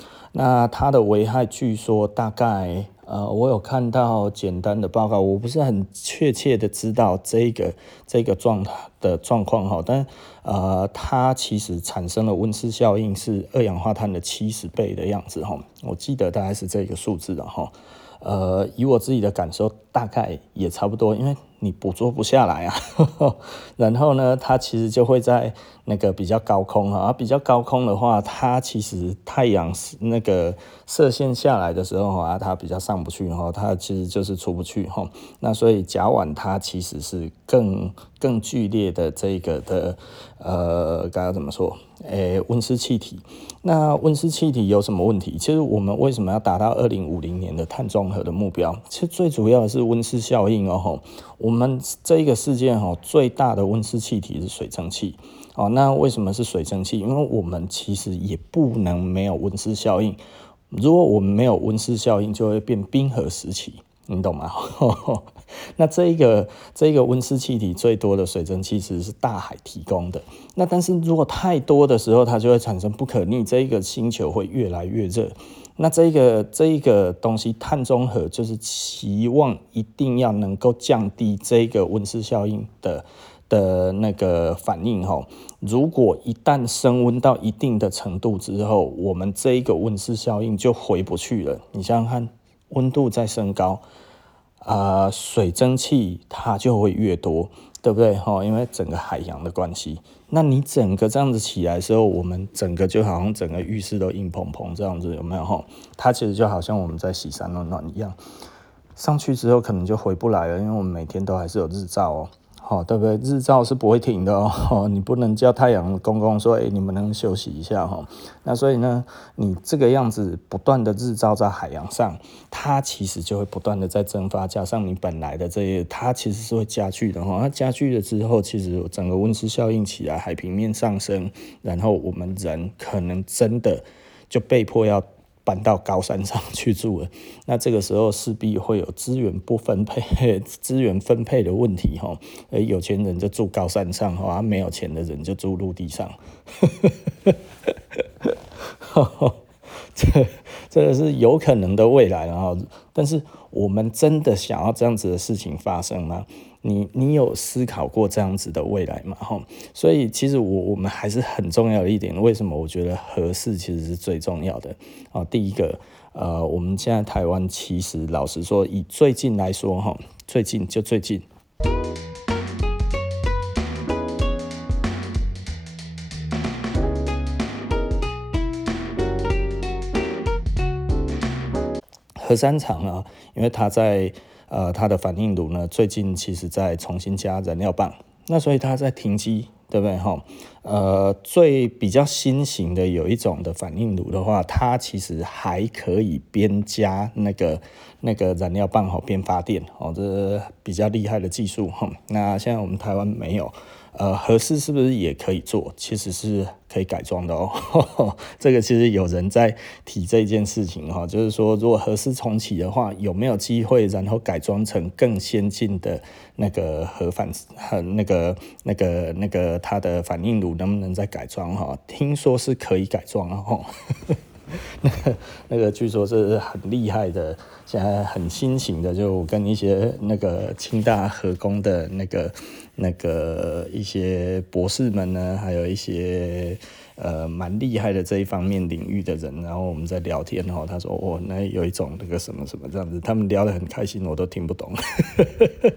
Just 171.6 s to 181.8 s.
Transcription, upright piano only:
171.60 171.82 A#4 medium
171.60 171.82 D#5 medium
171.65 171.89 B3 medium
171.65 171.89 D#4 medium
171.65 171.89 E4 medium
171.65 171.89 F#4 medium
171.65 171.90 G#4 medium
173.87 174.91 B3 medium
173.87 174.91 C#4 medium
173.87 174.91 D#4 medium
173.87 174.91 E4 medium
173.87 174.92 G#4 medium
176.74 177.65 B3 medium
176.74 177.65 C#4 medium
176.74 177.66 D#4 medium
176.74 177.66 E4 medium
176.74 176.83 G4 medium
176.83 177.69 G#4 medium
177.69 177.94 B3 medium
177.69 177.94 C#4 medium
177.69 177.95 D#4 medium
177.69 177.95 E4 medium
177.69 177.95 G#4 medium
178.97 179.77 F#3 medium
178.97 179.77 G3 medium
178.97 179.77 C#4 medium
178.97 179.77 E4 medium
178.97 179.78 A#4 medium
179.93 180.18 G3 medium
179.93 180.18 C#4 medium
179.93 180.18 E4 medium
179.93 180.18 F#4 medium
179.93 180.19 A#4 medium
180.89 181.13 G3 medium
180.89 181.14 C4 medium
180.89 181.14 D4 medium
180.89 181.14 E4 medium
180.89 181.15 A4 medium
181.53 181.81 F#3 medium
181.53 181.81 B3 medium
181.53 181.81 C#4 medium
181.53 181.81 D#4 medium
181.53 181.81 G#4 medium

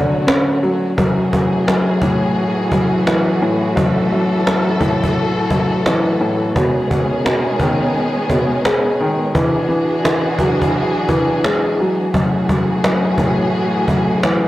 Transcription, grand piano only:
0.00 1.00 D3 medium
0.00 0.62 F#3 loud
0.27 0.97 C#4 medium
0.63 0.98 F#3 medium
0.98 1.32 F#2 medium
1.34 1.66 F#2 medium
1.68 2.71 F#2 medium
2.03 3.40 A2 medium
2.72 3.75 F#2 medium
3.08 4.47 E3 medium
3.42 4.79 A2 medium
3.76 4.11 F#2 medium
4.12 4.45 F#2 medium
4.46 5.50 F#2 medium
4.81 6.19 A2 medium
5.51 6.56 F#2 medium
5.86 6.56 E3 medium
6.21 6.56 A2 medium
6.57 6.89 B2 medium
6.90 7.23 B2 medium
7.25 8.30 B2 medium
7.61 8.99 D#3 medium
8.31 9.35 B2 medium
8.65 9.35 G#3 medium
9.00 9.35 D#3 medium
9.35 9.67 E3 loud
9.69 10.03 E3 medium
10.04 11.07 E3 medium
10.40 11.79 F#3 medium
11.09 12.14 E3 medium
11.45 12.14 G#3 medium
11.80 12.15 F#3 medium
12.14 12.48 F#2 medium
12.50 12.83 F#2 medium
12.84 13.87 F#2 medium
13.19 14.47 A2 medium
13.89 14.47 F#2 medium
14.24 14.47 E3 medium

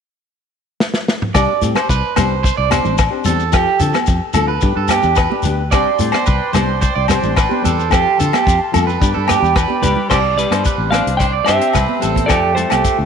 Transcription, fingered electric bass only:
1.35 1.46 C2 medium
1.62 1.73 A2 medium
1.90 2.01 C2 medium
2.17 2.50 C2 medium
2.58 2.80 C2 medium
2.85 3.08 A1 medium
3.26 3.54 E2 medium
3.54 3.65 F2 medium
3.81 3.92 D3 medium
4.08 4.19 F2 medium
4.35 4.57 D2 medium
4.63 4.74 G2 loud
4.76 4.99 G2 medium
5.04 5.26 E2 medium
5.45 5.72 D2 medium
5.72 5.84 C2 medium
5.99 6.11 A2 medium
6.28 6.39 C2 medium
6.55 6.89 C2 medium
6.96 7.18 C2 medium
7.23 7.46 A1 medium
7.65 7.93 E2 medium
7.93 8.03 F2 medium
8.20 8.31 D3 medium
8.47 8.58 F2 medium
8.75 8.97 F2 medium
9.02 9.12 G2 medium
9.17 9.38 G2 medium
9.42 9.65 E2 medium
9.84 9.95 C#2 medium
10.12 10.45 C2 medium
10.51 10.62 G2 medium
10.78 11.01 A1 medium
11.07 11.40 C2 medium
11.48 11.59 G2 medium
11.75 11.86 C2 medium
12.03 12.25 A1 medium
12.31 12.64 F2 medium
12.72 12.82 C2 medium
12.99 13.05 D2 medium

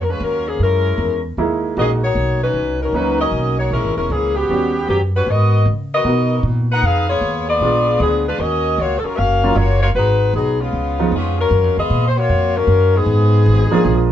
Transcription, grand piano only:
0.00 0.13 F#3 soft
0.00 0.13 A#3 soft
0.00 0.13 C#4 soft
0.00 0.13 F5 soft
1.38 1.75 G#3 medium
1.38 1.75 A#3 medium
1.38 1.75 D#4 soft
1.38 1.76 E4 medium
1.77 2.00 G#3 medium
1.77 2.00 A#3 soft
1.77 2.00 D#4 soft
1.77 2.00 F#4 medium
2.94 3.53 F#3 medium
2.94 3.53 A#3 soft
2.94 3.53 C#4 soft
2.94 3.53 D#4 medium
4.50 4.72 G3 soft
4.50 4.72 B3 soft
4.50 4.72 C#4 soft
4.50 4.72 F#4 medium
6.05 6.64 B3 soft
6.05 6.64 D#4 soft
6.05 6.64 F#4 soft
6.05 6.64 A#4 soft
7.62 8.21 G#3 soft
7.62 8.21 B3 soft
7.62 8.21 D4 soft
7.62 8.21 F4 medium
9.43 9.55 F#3 medium
9.43 9.55 A#3 medium
9.43 9.55 C#4 medium
9.43 9.56 F4 medium
11.00 11.11 F3 medium
11.00 11.11 G#3 soft
11.00 11.11 B3 soft
11.00 11.11 D#4 medium
13.71 14.12 F3 medium
13.71 14.12 G#3 medium
13.71 14.12 A#3 medium
13.71 14.12 D4 medium
13.71 14.12 F4 medium

